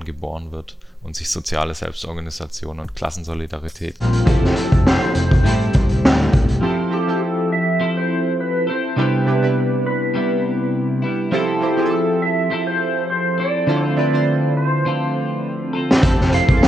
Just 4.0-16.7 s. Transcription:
Already playing: A#1 A#2 G3 A#3 C4 D4 F4 G4 A#4
4.00 F4
4.13 closed hi-hat
4.25 F3 A3 C4 E4 G4 A4, kick, closed hi-hat
4.29 C4 E4
4.44 snare
4.56 A4, closed hi-hat
4.72 F1, kick, closed hi-hat
4.87 C5, snare
5.01 closed hi-hat
5.15 F1 C5, closed hi-hat
5.31 kick, closed hi-hat
5.43 A2 G3 A3 C4 E4 G4 A4, closed hi-hat
5.48 E4
5.60 closed hi-hat
5.73 C2, kick, closed hi-hat
5.89 closed hi-hat
6.03 D2, snare
6.21 closed hi-hat
6.33 C2, kick, closed hi-hat
6.48 closed hi-hat
6.61 F3 C4 E4 G4 A4
6.65 A4
6.90 F3 C4 E4 G4 A4
7.07 F3 C4 E4 G4 A4
7.23 A4
7.52 E5
7.80 F3 C4 E4 A4
7.97 C5
8.40 B4
8.67 C4 E4 A4 C5
8.96 C3 G3 B3 D4 E4 G4 B4
9.01 E4
9.26 C3 D4 E4 G4 B4
9.42 C3 D4 E4 G4 B4
9.87 B4
10.14 C3 G3 B3 E4
11.02 G3 B3 E4
11.31 F3 C4 E4 G4 A4
11.36 A4
11.60 F3 C4 E4 G4 C5
11.77 F3 C4 E4 G4 G#4
11.85 A4
11.93 A4
12.22 E5
12.50 F3 C4 E4 A4
12.67 C5
13.10 C5
13.38 C4 E4 A4 D5
13.67 D3 F3 A3 C4 E4 F4 A4
13.72 A4
13.82 C5
13.96 D3 C4 E4 F4 B4 D5
14.12 D3 C4 E4 F4 C5
14.57 C5
14.85 D3 C4 F4 A4
15.73 C4 F4 A4
15.91 snare
16.02 F1 F3 A3 C4 E4 G4 A4, kick, closed hi-hat
16.07 A4
16.21 snare
16.31 C4 E4 G4 C5 F5, closed hi-hat
16.48 C2 E3 C4 G4 G#4, kick, closed hi-hat
16.57 A4
16.63 F2, snare

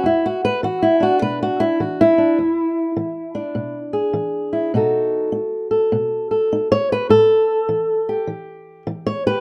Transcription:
0.03 E2 E4
0.26 F#4
0.45 B4
0.63 E3 F#4
0.82 E4
1.00 D4 F#4
1.22 B2 B4
1.43 F#4
1.60 E4
1.80 E3 F#4
2.01 E4
2.18 D4
2.38 E2
2.96 E3
3.35 D4
3.55 B2
3.93 G#4
4.13 E3
4.53 E4
4.74 B2 D#4 F#4 A4
5.32 D#4
5.71 A4
5.92 B2
6.31 A4
6.53 D#4
6.72 C#5
6.92 B4
7.09 A2 A4
7.69 E3
8.09 G4
8.27 E3
8.87 E3
9.07 C#5
9.27 G4 B4

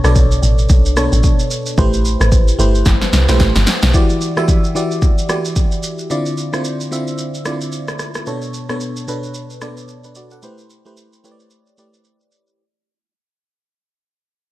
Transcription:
Already playing: B2 B3 D4 A4 C#5
0.04 B1 B2 B3 D4 A4 D5, cross-stick, shaker
0.15 kick, shaker
0.31 shaker
0.42 A1, shaker
0.58 shaker
0.69 B1, kick, shaker
0.86 shaker
0.96 B2 B3 D4 A4 C#5, cross-stick, shaker
1.12 A1, shaker
1.23 kick, shaker
1.39 shaker
1.51 shaker
1.66 shaker
1.78 A1 A3 E4 G4 B4 C5, kick, shaker
1.93 shaker
2.05 shaker
2.20 A1, cross-stick, shaker
2.32 kick, shaker
2.48 shaker
2.59 G1 A3 E4 G4 B4 C5, shaker
2.75 shaker
2.85 G1, kick, snare, shaker
3.02 snare, shaker
3.13 C2, snare, shaker
3.29 B1 A3 E4 G4 B4 C5, snare, shaker
3.39 A1, kick, snare, shaker
3.55 G1, snare, shaker
3.67 snare, shaker
3.82 B1, snare, shaker
3.94 E3 E4 F#4 G4 D5, kick, shaker
4.09 shaker
4.21 shaker
4.36 E3 E4 F#4 G4 E5, cross-stick, shaker
4.48 kick, shaker
4.64 shaker
4.75 E3 E4 F#4 G4 D5, shaker
4.91 shaker
5.02 kick, shaker
5.18 shaker
5.29 E3 E4 F#4 G4 D5, cross-stick, shaker
5.45 shaker
5.56 kick, shaker
5.72 shaker
5.83 shaker
5.99 shaker
6.10 D3 C4 E4 F4 D5, shaker
6.26 shaker
6.38 shaker
6.53 D3 C4 E4 F4 C5, cross-stick, shaker
6.64 shaker
6.80 shaker
6.91 D3 C4 E4 F4 E5, shaker
7.07 shaker
7.18 shaker
7.34 shaker
7.45 D3 C4 E4 F4 D5, cross-stick, shaker
7.61 shaker
7.72 shaker
7.88 cross-stick, shaker
7.99 cross-stick, shaker
8.14 cross-stick, shaker
8.26 B2 B3 D4 A4 C#5, shaker
8.42 shaker
8.54 shaker
8.69 B2 B3 D4 A4 C#5, cross-stick, shaker
8.80 shaker
8.96 shaker
9.08 B2 B3 D4 A4 B4, shaker
9.23 shaker
9.34 shaker
9.50 shaker
9.61 B2 B3 D4 A4 D5, cross-stick, shaker
9.77 shaker
9.88 shaker
10.04 D4 B4, shaker
10.15 F#4 D5, shaker
10.31 A4 F#5, shaker
10.43 A3 E4 G4 B4 C5, shaker
10.58 shaker
10.70 shaker
10.85 A3 E4 G4 B4 C5, shaker
10.97 shaker
11.13 shaker
11.24 A3 E4 G4 B4 C#5, shaker
11.31 D5
11.40 shaker
11.50 shaker
11.67 shaker
11.78 A3 E4 G4 B4 D5, shaker
11.94 shaker
12.04 shaker
12.20 shaker
12.32 shaker
12.47 shaker

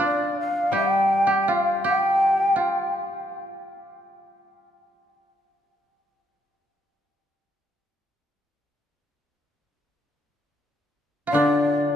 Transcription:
Already playing: C4 F4
0.00 D4
0.05 D5
0.40 F5
0.72 G3 G4
0.77 G5
1.27 G4
1.43 G5
1.48 F4 F5
1.84 G4 G5
2.56 F4
11.27 F4
11.32 D3 D4 D5

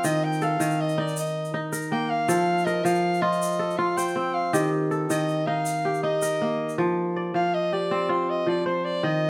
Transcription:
Already playing: C4 F4 A4
0.04 D#3 D#5, shaker
0.24 G5
0.32 shaker
0.42 A4 F5, shaker
0.60 D#3, shaker
0.70 shaker
0.81 D#5
0.89 shaker
0.98 D#4 D5
1.08 shaker
1.17 D#5, shaker
1.26 shaker
1.45 shaker
1.54 D#4
1.72 A#4, shaker
1.82 shaker
1.92 A#3 G5
2.10 F5
2.29 F3 A4, shaker
2.58 shaker
2.65 A#4 D#5, shaker
2.85 F3 F5, shaker
2.95 shaker
3.14 shaker
3.22 F4 D#5
3.33 shaker
3.42 shaker
3.52 shaker
3.59 A4
3.70 shaker
3.78 F4 F5
3.97 C5 G5, shaker
4.08 shaker
4.16 C4
4.34 F5
4.53 D#3 G4 D#5, shaker
4.91 A4, shaker
5.10 D#3 D#5, shaker
5.29 shaker
5.47 D#4 F5
5.66 shaker
5.85 G4
5.94 shaker
6.03 D#4 D#5
6.22 A#4, shaker
6.42 A#3
6.69 shaker
6.78 F3
7.16 D5
7.34 F3 F5
7.54 D#5
7.73 G4 D5
7.91 C4
8.09 F4 C5
8.30 D#5
8.46 F3 D5
8.66 C5
8.85 D5
9.03 D#3 D#5

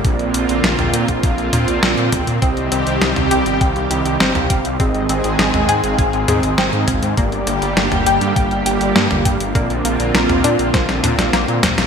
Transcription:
Already playing: D3 A#3
0.04 A#1 A#2 C4 F4 A#4 D5, kick, closed hi-hat
0.19 A#1, closed hi-hat
0.34 A#1, closed hi-hat
0.49 A#1 A#2 C4 A#4 D5, closed hi-hat
0.64 A#1, snare, closed hi-hat
0.79 A#1 A#2 C4 A#4 G5, closed hi-hat, mid tom
0.93 A#2, closed hi-hat
1.08 A#1 A#2 C4 A#4 F5, kick, closed hi-hat
1.23 A#1, kick, closed hi-hat
1.38 A#1, closed hi-hat
1.53 A#2, closed hi-hat, mid tom
1.68 A#1 A#2 C4 A#4 D5, closed hi-hat
1.83 A#1, snare, closed hi-hat
1.97 A#2, closed hi-hat
2.12 A#1 C3 C4 A#4 G5, kick, closed hi-hat, mid tom
2.27 A#2, closed hi-hat
2.42 C2 C3 D#3 G3 C4 G4 D#5, kick, closed hi-hat
2.57 C2, closed hi-hat
2.72 C2 C4, closed hi-hat
2.87 C2 C3 C4 G4 D#5, closed hi-hat
3.01 C2 D#5, snare, closed hi-hat
3.16 C2 C3 C4 G4 G5, closed hi-hat, mid tom
3.31 C2 G4, closed hi-hat
3.46 G1 C3 C4 G4 F5, closed hi-hat
3.61 C2 G5, kick, closed hi-hat
3.76 C2, closed hi-hat
3.91 C2 C3 C4 G4 D#5, closed hi-hat
4.05 C2, closed hi-hat
4.20 G1 C4, snare, closed hi-hat
4.35 C2 C3 C4 G4 F5, closed hi-hat, mid tom
4.50 G1 G5, kick, closed hi-hat
4.65 C2, closed hi-hat
4.80 G#1 G#2 D#3 G#3 C4 G#4 D#5, kick, closed hi-hat
4.95 G#1, closed hi-hat
5.09 G#1 C4, closed hi-hat
5.24 G#1 G#2 C4 G#4 D#5, closed hi-hat
5.39 G#1 D#5, snare, closed hi-hat
5.54 G#1 G#2 C4 G#4 G#5, closed hi-hat, mid tom
5.68 G#2 G#4, closed hi-hat
5.84 G#1 G#2 C4 G#4 F5, closed hi-hat
5.98 G#1 G#5, kick, closed hi-hat
6.13 G#1, closed hi-hat
6.28 G#2 C4 G#4 D#5, closed hi-hat, mid tom
6.43 G#1, closed hi-hat
6.58 G#1 C4, snare, closed hi-hat
6.73 G#2 C4 G#4 F5, closed hi-hat
6.88 G#1 G#5, kick, closed hi-hat, mid tom
7.02 G#2, closed hi-hat
7.17 G1 G2 D3 G3 A#3 G4 D5, kick, closed hi-hat
7.32 G1, closed hi-hat
7.47 G1 A#3, closed hi-hat
7.62 G1 G2 A#3 G4 D5, closed hi-hat
7.77 G1 D5, snare, closed hi-hat
7.91 G1 G2 A#3 G4 G5, closed hi-hat, mid tom
8.06 G1 G4, closed hi-hat
8.21 G2 A#3 G4 F5, closed hi-hat
8.36 G1 G5, kick, closed hi-hat
8.51 G1, closed hi-hat
8.66 G1 G2 A#3 G4 D5, closed hi-hat
8.81 G1, closed hi-hat
8.96 G2 A#3, snare, closed hi-hat
9.10 G1 G2 A#3 G4 F5, closed hi-hat, mid tom
9.25 G2 G5, kick, closed hi-hat
9.40 G1, closed hi-hat
9.55 A#1 A#2 A#3 C4 F4 A#4 D5, kick, closed hi-hat
9.70 A#1, closed hi-hat
9.85 A#1 A#3, closed hi-hat
9.99 A#1 A#2 C4 A#4 D5, closed hi-hat
10.14 A#1 A#4, snare, closed hi-hat
10.29 A#1 A#2 C4 A#4 G5, closed hi-hat, mid tom
10.44 A#2 D4, closed hi-hat
10.59 A#1 A#2 C4 A#4 F5, closed hi-hat
10.74 A#1 C5, kick, snare, closed hi-hat
10.89 A#1, snare, closed hi-hat
11.03 A#2 C4 D4 D5, closed hi-hat, mid tom
11.18 A#1, snare, closed hi-hat
11.33 A#1 A#3, snare, closed hi-hat
11.48 A#2 C4 A#4 F5, closed hi-hat
11.63 A#1 C5, kick, snare, closed hi-hat, mid tom
11.78 A#1, snare, closed hi-hat

